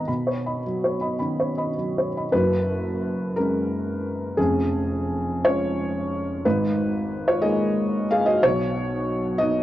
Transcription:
Already playing: B4 D#5 A#5
0.08 B2 B5
0.27 C#5
0.46 D#5 B5
0.66 F#3
0.84 C#5
1.01 D#5 B5
1.19 D#3 C#4 B5
1.40 C#5
1.58 D#5 B5
1.78 F#3
1.98 C#5
2.17 D#5 B5
2.33 F#1 F#2 F#4 B4
3.36 G#3 C#4 A#4
4.37 F1 F2 C#4 G#4
5.45 G#3 C#4 F4 C#5
6.45 G#1 G#2 D#4 B4
7.28 F4 C#5
7.42 G#3 A#3 D#4 G#4 D#5
8.11 G#4 F5
8.26 F#4 D#5
8.43 B1 B2 F#4 C#5
9.38 F#3 B3 D#4 F#4 D#5

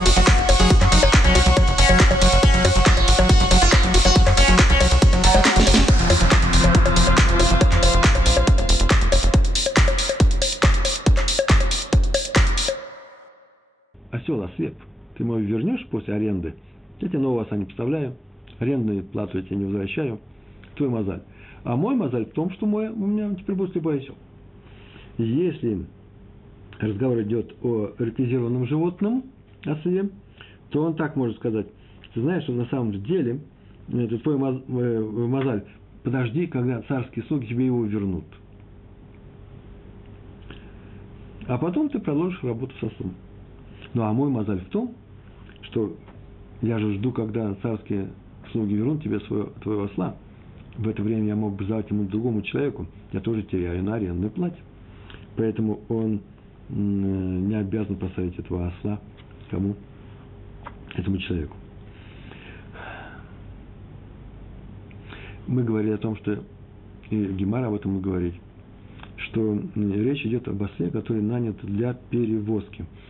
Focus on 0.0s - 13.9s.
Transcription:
Already playing: D#5 F#5 C#6
0.06 F#1 F#4, open hi-hat, ride
0.16 F#1 F#3 F#4, closed hi-hat
0.27 F#3, kick, clap, closed hi-hat, ride, high bongo
0.38 F#1, closed hi-hat
0.49 F#1, open hi-hat, ride, high bongo
0.60 F#1 F#3 G#4, closed hi-hat
0.70 F#4, kick, closed hi-hat, ride
0.81 F#2 F#3, clap, closed hi-hat, high bongo
0.92 F#1 F#3 D#4, open hi-hat, ride
1.03 F#1, high bongo
1.14 kick, clap, closed hi-hat, ride
1.24 C2 F#3 C#4, closed hi-hat
1.35 C2 F#4, open hi-hat, ride, high bongo
1.46 C2 F#3, closed hi-hat
1.57 F#3, kick, closed hi-hat, ride, high bongo
1.68 F#1, closed hi-hat
1.78 F#1 C#4, open hi-hat, ride
1.89 F#1 F#3, closed hi-hat, high bongo
2.00 F#4, kick, clap, closed hi-hat, ride
2.11 F#1 F#3, closed hi-hat, high bongo
2.21 F#1 F#3, open hi-hat, ride
2.32 F#1, closed hi-hat
2.43 C#4, kick, closed hi-hat, ride, high bongo
2.54 F#1 F#3, closed hi-hat
2.65 F#2 F#4, open hi-hat, ride, high bongo
2.75 F#1 F#3, closed hi-hat
2.86 F#3 F4, kick, clap, closed hi-hat, ride
2.97 G#1, closed hi-hat, high bongo
3.08 G#1, open hi-hat, ride
3.19 G#1 F#3, closed hi-hat, high bongo
3.29 F#4, kick, closed hi-hat, ride
3.40 F#1 F#3, closed hi-hat
3.51 F#1 F#3, open hi-hat, ride, high bongo
3.62 F#1 F4, closed hi-hat
3.73 kick, clap, closed hi-hat, ride, high bongo
3.83 F#1 F#3, closed hi-hat
3.94 F#1 F#4, open hi-hat, ride
4.05 F#1 F#3 F#4, closed hi-hat, high bongo
4.16 F#3, kick, closed hi-hat, ride
4.27 F#2, clap, closed hi-hat, high bongo
4.37 F#1 C#4, open hi-hat, ride
4.48 F#1 F#3, closed hi-hat
4.59 F#4, kick, clap, closed hi-hat, ride, high bongo
4.70 C2 F#3 C#4, closed hi-hat
4.80 C2 F#3, open hi-hat, ride, high bongo
4.91 C2, closed hi-hat
5.02 kick, closed hi-hat, ride
5.13 F#1 F#3, closed hi-hat, high bongo
5.24 F#1 F#3, open hi-hat, ride
5.34 F#1 G#3, closed hi-hat, high bongo
5.45 C#4, snare, clap, closed hi-hat, ride
5.56 F#1 F#3, snare, closed hi-hat
5.67 F#1, open hi-hat, ride, high bongo
5.74 F#1 C#4, snare, closed hi-hat
5.88 F3 C4 F4, kick, closed hi-hat, downlifter, high bongo
5.99 F1 F3, closed hi-hat
6.10 F2 F4, open hi-hat, high bongo
6.21 F1 F3, closed hi-hat
6.32 F3 C5, kick, clap, closed hi-hat, high bongo
6.42 F#1, closed hi-hat
6.48 F5
6.53 F#1, open hi-hat
6.64 F#1 F3, closed hi-hat, high bongo
6.75 F4, kick, closed hi-hat
6.86 F1 F3, closed hi-hat, high bongo
6.96 F1 F3, open hi-hat
7.07 F1, closed hi-hat, high bongo
7.18 kick, clap, closed hi-hat
7.29 F1 F3, closed hi-hat
7.39 F1 F4, open hi-hat, high bongo
7.50 F1 F3, closed hi-hat
7.61 kick, closed hi-hat, high bongo
7.72 F2, clap, closed hi-hat
7.83 F1, open hi-hat, high bongo
7.93 F1, closed hi-hat
8.04 kick, clap, closed hi-hat
8.15 A#1, closed hi-hat, high bongo
8.26 A#1, open hi-hat
8.37 A#1, high bongo
8.47 kick, closed hi-hat
8.58 F1, closed hi-hat, high bongo
8.69 F1, open hi-hat
8.80 F1, closed hi-hat
8.91 kick, clap, closed hi-hat, high bongo
9.01 F1, closed hi-hat
9.12 F1, open hi-hat, high bongo
9.23 F1, closed hi-hat
9.34 kick, closed hi-hat, high bongo
9.45 closed hi-hat
9.55 open hi-hat
9.66 closed hi-hat, high bongo
9.77 kick, clap, closed hi-hat
9.88 closed hi-hat, high bongo
9.98 open hi-hat
10.09 closed hi-hat, high bongo
10.20 kick, closed hi-hat
10.31 closed hi-hat
10.42 open hi-hat, high bongo
10.52 closed hi-hat
10.63 kick, clap, closed hi-hat, high bongo
10.74 closed hi-hat
10.85 open hi-hat, high bongo
10.96 closed hi-hat
11.06 kick, closed hi-hat
11.17 clap, closed hi-hat, high bongo
11.28 open hi-hat
11.39 closed hi-hat, high bongo
11.50 kick, clap, closed hi-hat
11.60 closed hi-hat, high bongo
11.71 open hi-hat
11.82 closed hi-hat
11.93 kick, closed hi-hat, high bongo
12.04 closed hi-hat
12.14 open hi-hat, high bongo
12.25 closed hi-hat
12.36 kick, clap, closed hi-hat, high bongo
12.47 closed hi-hat
12.57 open hi-hat
12.68 closed hi-hat, high bongo

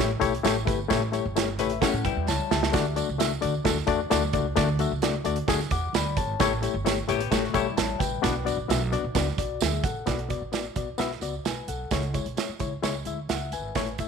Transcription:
Already playing: A3
0.00 A1 E4 G4 C#5
0.20 B1 A3 E4 G4 C#5, kick, closed hi-hat, tambourine
0.34 closed hi-hat
0.43 A1 A3 E4 G4 C#5, snare, closed hi-hat, tambourine, muted conga, high conga
0.56 muted conga, high conga
0.65 G1 A3 E4 G4 B4, kick, closed hi-hat, tambourine, low conga
0.89 A1 A3 E4 G4 C#5, kick, snare, closed hi-hat, tambourine, muted conga, low conga
1.02 muted conga
1.12 A3 E4 G4 C#5, closed hi-hat, tambourine, high conga
1.25 G1
1.36 A3 E4 G4 C#5, snare, closed hi-hat, tambourine
1.49 muted conga
1.59 A1 A3 E4 G4 B4 C#5 E5, closed hi-hat, tambourine, low conga
1.70 closed hi-hat
1.82 A3 C#4 E4 G4 A4 C#5 F#5, kick, snare, closed hi-hat, tambourine, muted conga, high conga
1.93 A2
2.05 F#2 G3 E4 B4 G5, kick, closed hi-hat, tambourine
2.16 E2
2.28 C#2 C#5 A5, snare, tambourine, muted conga, high conga
2.39 high conga
2.51 C#2 G4 E5 A5, snare, tambourine, low conga
2.63 snare
2.73 D2 A3 D4 F#4 D5, kick, snare, closed hi-hat, tambourine, muted conga, low conga
2.96 A3 D4 F#4 D5, closed hi-hat, tambourine, high conga
3.09 C#2
3.18 A3 D4 F#4 E5, snare, closed hi-hat, tambourine, muted conga
3.32 muted conga
3.41 D2 A3 D4 F#4 D5, closed hi-hat, tambourine, low conga
3.65 D2 A3 D4 F#4 A4, kick, snare, closed hi-hat, tambourine, muted conga, high conga
3.77 snare, muted conga
3.87 E2 A3 D4 F#4 D5, kick, closed hi-hat, tambourine
4.10 D2 A3 D4 F#4 D5, snare, closed hi-hat, tambourine, muted conga, high conga
4.23 muted conga, high conga
4.33 C#2 A3 D4 F#4 D5, kick, closed hi-hat, tambourine, low conga
4.56 D2 A3 D4 F#4 D5, kick, snare, closed hi-hat, tambourine, muted conga, low conga
4.79 A3 D4 F#4 E5, closed hi-hat, tambourine, high conga
4.91 C#2
5.02 A3 D4 F#4 D5, snare, closed hi-hat, tambourine
5.14 muted conga
5.25 D2 A3 D4 F#4 D5, closed hi-hat, tambourine, low conga
5.36 closed hi-hat
5.48 D2 A3 D4 F#4 G#4, kick, snare, closed hi-hat, tambourine, high conga
5.59 snare, muted conga
5.71 E2 F#5 D6, kick, closed hi-hat, tambourine
5.93 D2 D5 B5, snare, closed hi-hat, tambourine, high conga
6.05 high conga
6.17 G#1 C#5 A5, kick, closed hi-hat, tambourine, low conga
6.39 A1 A3 E4 G4 C#5, kick, snare, closed hi-hat, tambourine, low conga
6.62 A3 E4 G4 C#5, closed hi-hat, tambourine, high conga
6.74 G1
6.85 A3 E4 G4 C#5, snare, closed hi-hat, tambourine, muted conga
6.98 muted conga
7.08 A1 A3 B3 E4 G4 C#5, closed hi-hat, tambourine, low conga
7.20 closed hi-hat
7.31 A1 A3 E4 F#4 G4 C#5, kick, snare, closed hi-hat, tambourine, muted conga, high conga
7.43 snare, muted conga
7.54 B1 G3 A3 E4 G4 C#5, kick, closed hi-hat, tambourine
7.77 A1 C#5 A5, snare, closed hi-hat, tambourine, high conga
7.89 muted conga, high conga
7.99 A1 B4 G5, kick, closed hi-hat, tambourine, low conga
8.22 B1 B3 D4 F#4 D5, kick, snare, closed hi-hat, tambourine
8.45 B3 D4 F#4 D5, closed hi-hat, tambourine, high conga
8.57 A1
8.68 B1 B3 D4 F#4 E5, snare, closed hi-hat, tambourine
8.92 B3 D4 F#4 D5, closed hi-hat, tambourine, low conga
9.04 B1
9.15 C#2 B3 D4 F#4 D5, kick, snare, closed hi-hat, tambourine, muted conga, high conga
9.28 snare
9.38 B1 F#4 D5, kick, closed hi-hat, tambourine
9.61 D2 G#4 E5, snare, closed hi-hat, tambourine, muted conga, high conga
9.73 muted conga, high conga
9.84 A1 A4 F#5, kick, closed hi-hat, tambourine, low conga
10.06 B1 B3 F#4 D5, kick, snare, closed hi-hat, tambourine
10.19 closed hi-hat
10.29 B3 F#4 D5, kick, closed hi-hat, tambourine
10.41 A1
10.52 B3 F#4 D5, snare, closed hi-hat, tambourine
10.76 B1 B3 F#4 D5, kick, closed hi-hat, tambourine
10.98 B1 B3 F#4 E5, snare, closed hi-hat, tambourine
11.11 snare
11.21 C#2 B3 F#4 D5, closed hi-hat, tambourine
11.45 B1 B4 G#5, snare, closed hi-hat, tambourine
11.68 B1 A4 F#5, closed hi-hat, tambourine
11.91 C#2 G#3 E4 C#5, kick, snare, closed hi-hat, tambourine
12.03 closed hi-hat
12.14 G#3 E4 C#5, kick, closed hi-hat, tambourine
12.26 B1, closed hi-hat
12.37 G#3 E4 C#5, snare, closed hi-hat, tambourine
12.49 muted upright bass stroke
12.59 C#2 G#3 E4 C#5, kick, closed hi-hat, tambourine
12.83 C#2 G#3 E4 C#5, snare, closed hi-hat, tambourine
13.05 D2 G#3 E4 E5, closed hi-hat, tambourine
13.29 C#2 E5 F#5, snare, closed hi-hat, tambourine
13.52 G#1 B4 G#5, closed hi-hat, tambourine
13.75 A1 A3 E4 C#5, kick, snare, closed hi-hat, tambourine
13.86 closed hi-hat
13.98 A3 E4 E5, kick, closed hi-hat, tambourine

